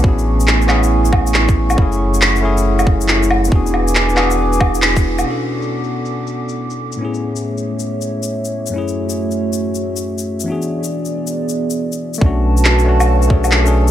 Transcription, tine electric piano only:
X:1
M:4/4
L:1/16
Q:"Swing 16ths" 1/4=138
K:Bdor
V:1 name="Tine electric piano"
[B,CEG]6 [B,CEG] z8 z | [A,CEG]6 [A,CEG] z8 z | [B,DFG]6 [B,DFG] z8 z | [B,,CDFA]16 |
[A,,B,CEG]16 | [F,,A,CEG]16 | [E,B,DFG]16 | [A,CDF]6 [A,CDF] z3 [A,CDG]3 [A,CDG]3 |]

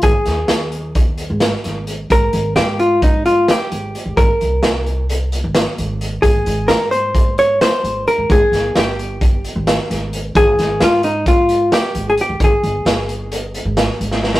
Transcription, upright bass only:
X:1
M:9/8
L:1/16
Q:3/8=87
K:Ab
V:1 name="Upright bass" clef=bass
A,,, z E,,2 E,,6- E,, A,,,2 z A,,,4 | A,,,2 A,,,2 A,,8 z2 A,,,2 z A,,, | A,,, z C,,2 C,,6- C,, A,,,2 z A,,,4 | A,,,2 A,,,2 A,,8 z2 A,,,2 z A,,, |
A,,, z G,,,2 G,,,6- G,,, A,,,2 z A,,,4 | A,,,2 A,,,2 A,,8 z2 A,,,2 z A,,, | A,,, z G,,,2 G,,,6- G,,, A,,,2 z A,,,4 |]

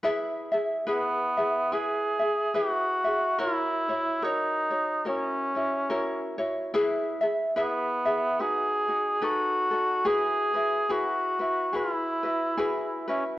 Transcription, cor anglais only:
X:1
M:4/4
L:1/8
Q:"Swing" 1/4=72
K:E
V:1 name="Cor anglais"
z2 B,2 G2 F2 | E2 D2 C3 z | z2 B,2 G2 F2 | G2 F2 E3 C |]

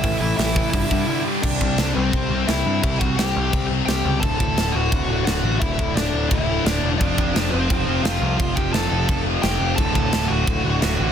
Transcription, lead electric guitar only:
X:1
M:4/4
L:1/16
Q:1/4=173
K:Glyd
V:1 name="Lead electric guitar"
[Ee]2 [Ee]2 [Ee]8- [Ee]2 z2 | [K:Clyd] [Dd]6 [Cc]6 [Ee]4 | [Ee]2 [Ff]2 [Gg]6 z2 [Gg]4 | [Aa]2 [Aa]4 [Ff]6 [Ff]4 |
[Ee]4 [Dd]4 [Ee]4 [Dd]3 z | [Dd]6 [Cc]6 [=F=f]4 | [=F=f]2 [Gg]2 [Aa]6 z2 [Gg]4 | [Aa]2 [Aa]4 [Ff]6 [Ff]4 |]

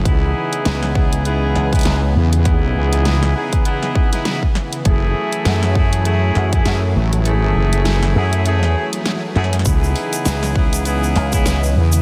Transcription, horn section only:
X:1
M:4/4
L:1/16
Q:"Swing 16ths" 1/4=100
K:C#m
V:1 name="Horn section"
[B,DEG]6 [B,DEG]2 [B,DEG]3 [B,DEG]2 z3 | [B,DEG]6 [B,DEG]2 [B,DEG]3 [B,DEG]2 z3 | [A,CEG]6 [A,CEG]2 [A,CEG]3 [A,CEG]2 z3 | [A,CEG]6 [A,CEG]2 [A,CEG]3 z3 [A,CEG] z |
[B,DEG]6 [B,DEG]2 [B,DEG]3 [B,DEG]2 z3 |]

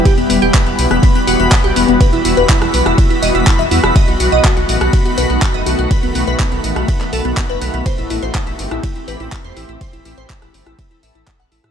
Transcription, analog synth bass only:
X:1
M:4/4
L:1/16
Q:1/4=123
K:Em
V:1 name="Analog synth bass" clef=bass
z E,,, E,,, E,,, z E,,, B,,, E,,, z2 E,,, E,,, z B,,, E,,, E,,, | z E,,, E,,, E,,, z E,,, B,,, E,,, z2 E,,, E,,, z E,,, E,, E,,, | z B,,, B,,, B,,, z B,,, A,,, B,,, z2 B,,, B,,, z F,,, B,,, B,,, | z B,,, B,,, B,,, z B,,, A,,, B,,, z2 B,,, B,,, z F,,, B,,, B,,, |
z A,,, A,,, A,,, z A,,, G,,, A,,, z2 A,,, A,,, z E,, A,,, A,,, | z A,,, A,,, A,,, z A,,, G,,, A,,, z2 A,,, A,,, z A,,, A,,, A,, |]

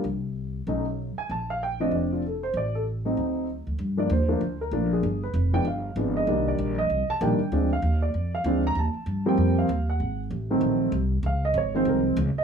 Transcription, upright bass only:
X:1
M:4/4
L:1/8
Q:"Swing" 1/4=193
K:Gm
V:1 name="Upright bass" clef=bass
C,,4 =B,,,3 z | B,,,4 F,,,4 | A,,,4 D,,3 D,, | G,,2 E,,2 D,,2 B,,,2 |
G,,,2 F,,,2 G,,,2 _A,,,2 | C,,2 B,,,2 C,, z B,,, z | D,,2 E,,2 F,,2 D,,2 | E,, z G,,2 F,,2 E,,2 |
_A,,,2 =A,,,2 B,,,2 C,,2 | _D,,2 _A,,,2 C,,2 D,, z |]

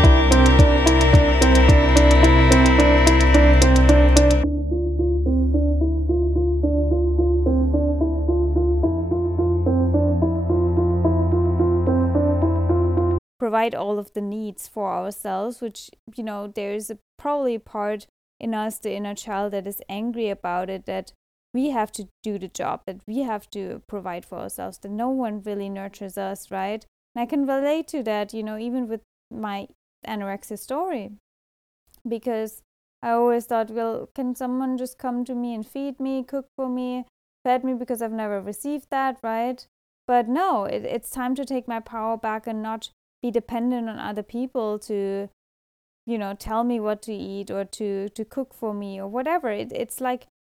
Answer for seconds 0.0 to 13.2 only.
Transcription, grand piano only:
X:1
M:4/4
L:1/8
Q:1/4=109
K:Dm
V:1 name="Grand piano"
E C D E D C D D | E C D E D C D D | D F F C D E F F | D F F C D E F F |
E F F C D E F F | E F F C D E F F |]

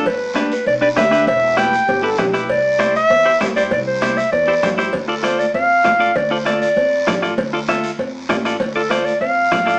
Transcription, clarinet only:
X:1
M:4/4
L:1/8
Q:1/4=197
K:Ddor
V:1 name="Clarinet"
B2 z B d d e2 | e2 g3 z3 | d3 e3 z d | d c2 e d3 z |
z A c d f4 | d c d d4 z | z8 | z A c d f4 |]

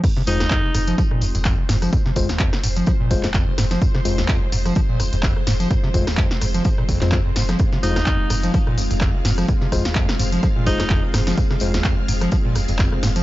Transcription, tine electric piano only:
X:1
M:4/4
L:1/16
Q:"Swing 16ths" 1/4=127
K:Fm
V:1 name="Tine electric piano"
z2 [A,Fc] z12 z | z2 [A,Fc] z6 z [A,Fc] z4 z | z2 [A,Fc] z12 z | z2 [A,Fc] z8 [A,Fc] z4 |
z2 [A,Fc] z12 z | z2 [A,Fc] z6 z [A,Fc] z4 z | z2 [A,Fc] z12 z |]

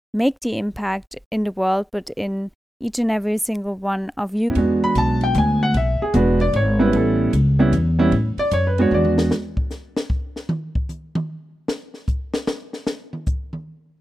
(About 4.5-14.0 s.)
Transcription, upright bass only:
X:1
M:3/4
L:1/8
Q:"Swing" 1/4=151
K:A
V:1 name="Upright bass" clef=bass
E,,2 B,,,2 D,,2 | B,,, z E,,,2 G,,,2 | A,,,2 C,,2 E,,2 | A,, z F,,2 E,,2 |
z6 | z6 | z6 | z6 |]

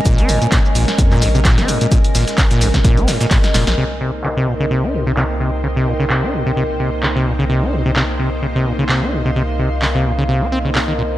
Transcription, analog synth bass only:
X:1
M:4/4
L:1/16
Q:"Swing 16ths" 1/4=129
K:Cphr
V:1 name="Analog synth bass" clef=bass
B,,,2 A,,, z3 B,,, z F,,2 B,,,3 A,,, z2 | z2 A,,, z3 B,,, z2 B,,, z4 F,,, B,,, | C,,16- | C,,16- |
C,,16- | C,,16 |]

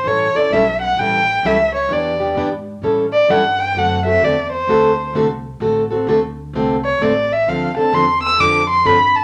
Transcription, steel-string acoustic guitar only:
X:1
M:4/4
L:1/8
Q:"Swing" 1/4=130
K:D
V:1 name="Steel-string acoustic guitar"
[E,G,CEA] [CEA] [E,G,CEA] z [E,G,CEA] z [E,G,CEA] z | [E,B,DG] [B,DG] [E,B,DG] z [E,G,CEA] z [E,G,CEA] z | [D,A,=CFA] [CFA] [D,A,CFA] z [D,A,CFA] z [D,A,CFA] z | [D,A,=CFA] [CFA] [D,A,CFA] z [D,A,CFA] z [D,A,CFA] z |
[D,=F,=CDA] [CDA] [D,F,CDA] z [D,F,CDA] z [D,F,CDA] z |]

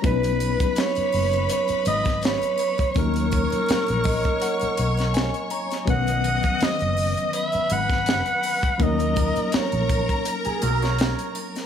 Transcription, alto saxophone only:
X:1
M:4/4
L:1/8
Q:"Swing 16ths" 1/4=82
K:B
V:1 name="Alto saxophone"
B2 c2 c d c2 | A6- A z | f2 d2 e f3 | d2 c2 z4 |]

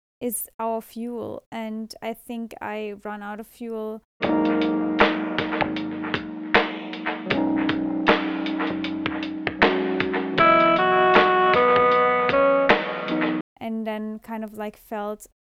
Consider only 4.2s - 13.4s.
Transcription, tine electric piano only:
X:1
M:4/4
L:1/8
Q:"Swing 16ths" 1/4=78
K:C#dor
V:1 name="Tine electric piano"
[F,G,A,D]8 | [F,G,CD]6 [F,G,CF]2 | [E,F,B,d]6- [E,F,B,d] [E,F,B,D] |]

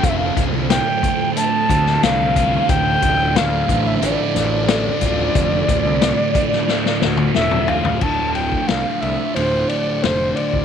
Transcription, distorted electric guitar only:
X:1
M:4/4
L:1/8
Q:1/4=90
K:Dm
V:1 name="Distorted electric guitar" clef=bass
[D,,D,A,F]2 A,, D, A, D, A, F | D,,2 A,, D, A, D, A, F | D,,2 A,, D, A, D, A, F | [D,,A,,D,]4 [D,,A,,D,]4 |]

